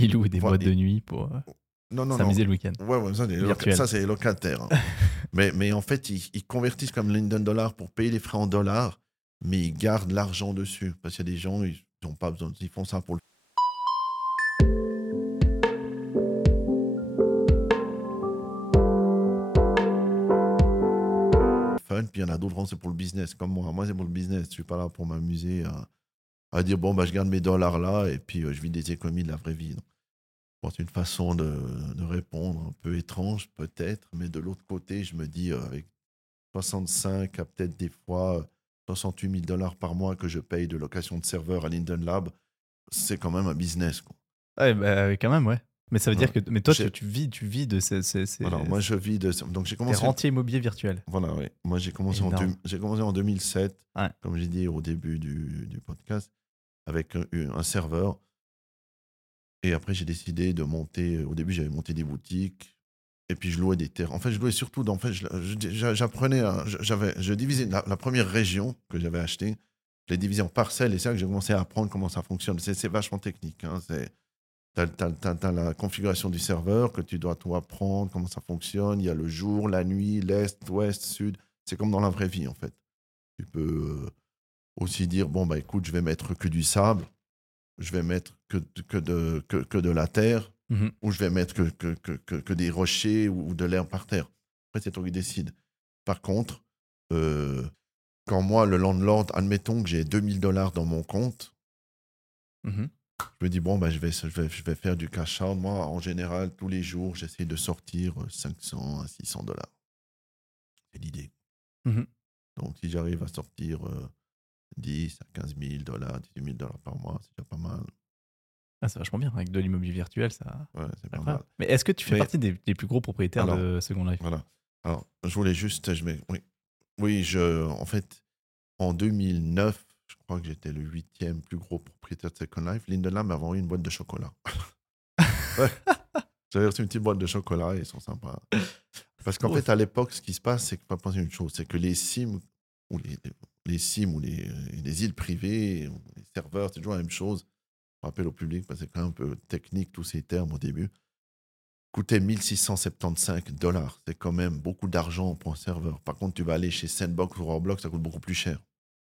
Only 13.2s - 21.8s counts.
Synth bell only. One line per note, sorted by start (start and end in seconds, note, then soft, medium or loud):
13.58 13.85 B5 medium
13.87 14.40 C6 medium
14.38 14.92 A6 medium
14.91 15.44 G6 medium
15.42 15.64 F6 medium
16.16 17.00 A6 medium
16.97 17.50 F6 medium
17.49 17.71 E6 medium
17.71 18.19 C6 medium
18.23 20.25 D6 medium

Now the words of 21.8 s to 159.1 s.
fun, puis il y en a d'autres, c'est pour le business. Comme moi, moi, c'est pour le business. Je suis pas là pour m'amuser à, à dire, bon, bah, je garde mes dollars là, et puis euh, je vis des économies de la vraie vie. Bon, c'est une façon de, de répondre un peu étrange, peut-être, mais de l'autre côté, je me dis, euh, avec 65 à peut-être des fois 68 000 dollars par mois que je paye de location de serveur à Linden Lab, c'est quand même un business. Quoi. Ouais, bah, quand même, ouais. Mais ça veut dire que. Mais toi, tu, vis, tu vis de ces. ces, ces Alors, moi, je vis de. Donc, j'ai commencé. rentiers immobiliers virtuels. Voilà, oui. Moi, j'ai commencé, en Énorme. j'ai commencé en 2007, Ouais. comme j'ai dit au début du, du podcast, avec un, un serveur. Et après, j'ai décidé de monter. Au début, j'avais monté des boutiques. Et puis, je louais des terres. En fait, je louais surtout. En fait, je- je- j'apprenais. à- J'avais, je divisais la, première région que j'avais achetée. Je l'ai divisée en parcelles. Et c'est là que j'ai commencé à apprendre comment ça fonctionne. C'est, vachement technique. Hein. C'est, T'as, t'as- t'as la configuration du serveur que tu dois tout apprendre, comment ça fonctionne. Il y a le jour, la nuit, l'est, ouest, sud. C'est comme dans la vraie vie, en fait. Tu peux euh, aussi dire, bon, bah écoute, je vais mettre que du sable, je vais mettre que, que, de, que, que de la terre, Mhm. ou je vais mettre que, que, que, que, des rochers ou de l'herbe par terre. Après, c'est toi qui décides. Par contre, euh, quand moi, le landlord, admettons que j'ai 2000 dollars dans mon compte, Mhm. je me dis, bon, ben, je, vais, je, vais, je vais faire du cash out. Moi, en général, tous les jours, j'essaie de sortir euh, 500 à 600 dollars. C'est l'idée. Mhm. Donc, si j'arrive à sortir euh, 10 à 15 000 dollars, 18 000 dollars par mois, c'est déjà pas mal. Ah, c'est vachement bien. Avec de l'immobilier virtuel, ça. Ouais, c'est pas mal. Mais est-ce que tu fais Mais- partie des, des plus gros propriétaires Alors, de Second Life? Voilà. Alors, je voulais juste. Je mets, oui. oui, je, en fait, en 2009, je crois que j'étais le huitième plus gros propriétaire de Second Life. Linden Lab m'a vendu une boîte de chocolat. Ouais. J'avais reçu une petite boîte de chocolat et ils sont sympas. Parce qu'en fait, à l'époque, ce qui se passe, c'est qu'il faut penser une chose c'est que les SIM ou les, les SIM ou les, les îles privées, les serveurs, c'est toujours la même chose. Rappelle au public, parce que c'est quand même un peu technique tous ces termes au début coûtait 1675 dollars. C'est quand même beaucoup d'argent pour un serveur. Par contre, tu vas aller chez Sandbox ou Roblox, ça coûte beaucoup plus cher.